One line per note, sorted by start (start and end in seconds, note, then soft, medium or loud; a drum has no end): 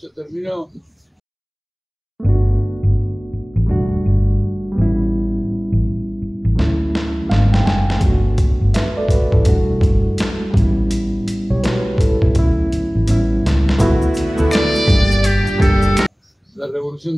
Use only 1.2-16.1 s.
2.20 3.63 A3 medium
2.20 3.64 B3 medium
2.24 2.55 G1 medium
2.24 3.66 D4 medium
2.29 3.68 F#4 medium
2.83 2.94 G1 medium
3.33 muted fingered electric bass stroke soft
3.56 3.67 A1 medium
3.66 3.88 E1 medium
3.66 4.71 G3 medium
3.66 4.76 A3 medium
3.66 4.77 D4 medium
3.71 4.78 F#4 medium
3.92 muted fingered electric bass stroke soft
4.06 4.36 G1 medium
4.72 6.51 G3 medium
4.72 6.53 B3 medium
4.78 5.39 A1 medium
4.78 6.54 C#4 soft
4.78 6.56 E4 medium
5.72 5.83 A1 medium
6.22 muted fingered electric bass stroke soft
6.45 6.56 A1 medium
6.55 7.20 D2 medium
6.55 7.28 F#3 medium
6.55 7.29 A3 medium
6.55 7.30 C#4 medium
6.55 snare soft
6.60 7.31 E4 medium
6.95 snare medium
7.27 7.61 G#1 medium
7.27 8.00 G3 medium
7.27 8.01 A#3 medium
7.27 8.02 C4 medium
7.27 7.50 F5 medium
7.31 8.03 D#4 medium
7.31 snare medium
7.53 7.65 G5 medium
7.53 snare medium
7.66 7.97 F#1 medium
7.66 7.99 G#5 medium
7.66 snare medium
7.90 snare medium
7.97 9.41 A3 medium
7.97 9.42 B3 medium
8.01 8.33 G1 medium
8.01 9.44 D4 medium
8.01 kick medium
8.01 closed hi-hat medium
8.06 8.74 F#4 medium
8.38 kick medium
8.38 closed hi-hat medium
8.61 8.72 G1 medium
8.74 8.96 B4 soft
8.74 8.95 E5 medium
8.74 snare medium
8.74 closed hi-hat medium
8.97 9.10 A4 soft
8.97 9.09 D5 medium
9.08 9.32 F#4 soft
9.08 9.31 B4 medium
9.08 muted fingered electric bass stroke soft
9.08 kick medium
9.08 closed hi-hat medium
9.32 9.44 A1 medium
9.32 9.67 E4 soft
9.32 9.67 A4 medium
9.32 kick medium
9.44 9.78 E1 medium
9.44 10.49 G3 medium
9.44 10.54 A3 medium
9.44 10.55 D4 medium
9.44 kick medium
9.44 closed hi-hat medium
9.49 10.56 F#4 medium
9.81 10.02 G1 medium
9.81 kick medium
9.81 closed hi-hat soft
10.18 snare medium
10.18 closed hi-hat medium
10.51 12.29 G3 medium
10.51 11.25 B3 medium
10.51 kick medium
10.55 11.17 A1 medium
10.55 11.26 C#4 medium
10.55 closed hi-hat medium
10.60 11.28 E4 medium
10.91 closed hi-hat medium
11.28 closed hi-hat medium
11.50 11.61 B1 medium
11.50 11.63 G4 soft
11.50 11.63 C#5 medium
11.63 11.98 F#4 medium
11.63 11.97 B4 medium
11.63 snare medium
11.63 closed hi-hat medium
11.98 12.21 E4 soft
11.98 12.21 A4 medium
11.98 muted fingered electric bass stroke soft
11.98 kick medium
11.98 closed hi-hat medium
12.22 12.34 B1 medium
12.22 12.56 B3 soft
12.22 12.38 E4 medium
12.22 kick medium
12.34 12.67 D2 medium
12.34 13.07 F#3 medium
12.34 13.08 A3 medium
12.34 13.08 C#4 medium
12.34 kick medium
12.34 closed hi-hat medium
12.39 13.09 E4 medium
12.72 muted fingered electric bass stroke soft
12.72 closed hi-hat medium
12.95 13.06 A1 medium
13.06 13.39 A1 medium
13.06 13.79 G3 medium
13.06 13.78 B3 medium
13.06 13.80 C#4 medium
13.06 closed hi-hat medium
13.11 13.80 E4 medium
13.45 13.76 C#2 medium
13.45 snare medium
13.45 closed hi-hat soft
13.69 snare medium
13.78 14.11 D2 loud
13.78 14.87 D3 medium
13.78 14.22 A3 loud
13.78 14.23 B3 loud
13.78 14.88 B3 medium
13.78 14.87 E4 medium
13.78 14.24 E4 loud
13.78 14.87 F#4 medium
13.78 kick loud
13.78 closed hi-hat medium
13.78 shaker medium
13.83 14.24 F#4 loud
14.02 shaker soft
14.14 closed hi-hat medium
14.14 shaker soft
14.36 14.51 D2 medium
14.36 14.78 A3 medium
14.36 14.78 B3 medium
14.36 14.79 E4 medium
14.36 shaker soft
14.41 14.80 A4 medium
14.51 15.27 D5 loud
14.51 finger snap medium
14.51 snare loud
14.51 closed hi-hat medium
14.51 shaker medium
14.75 shaker soft
14.86 15.39 G1 medium
14.86 16.07 A#2 medium
14.86 15.48 G3 medium
14.86 14.96 A3 medium
14.86 16.07 D4 medium
14.86 15.50 D4 medium
14.86 16.07 G4 medium
14.86 kick loud
14.90 15.50 G4 medium
14.90 closed hi-hat medium
14.94 15.52 A#3 medium
15.11 shaker soft
15.24 15.63 G4 medium
15.24 closed hi-hat medium
15.24 shaker medium
15.47 muted fingered electric bass stroke soft
15.47 shaker soft
15.59 15.92 F#1 medium
15.59 16.07 G3 medium
15.59 16.07 A#3 medium
15.59 16.07 D4 medium
15.59 15.97 A4 medium
15.59 kick medium
15.59 closed hi-hat medium
15.64 16.07 G4 medium
15.82 shaker soft
15.97 16.07 A#4 loud
15.97 finger snap medium
15.97 snare loud
15.97 closed hi-hat medium
15.97 shaker medium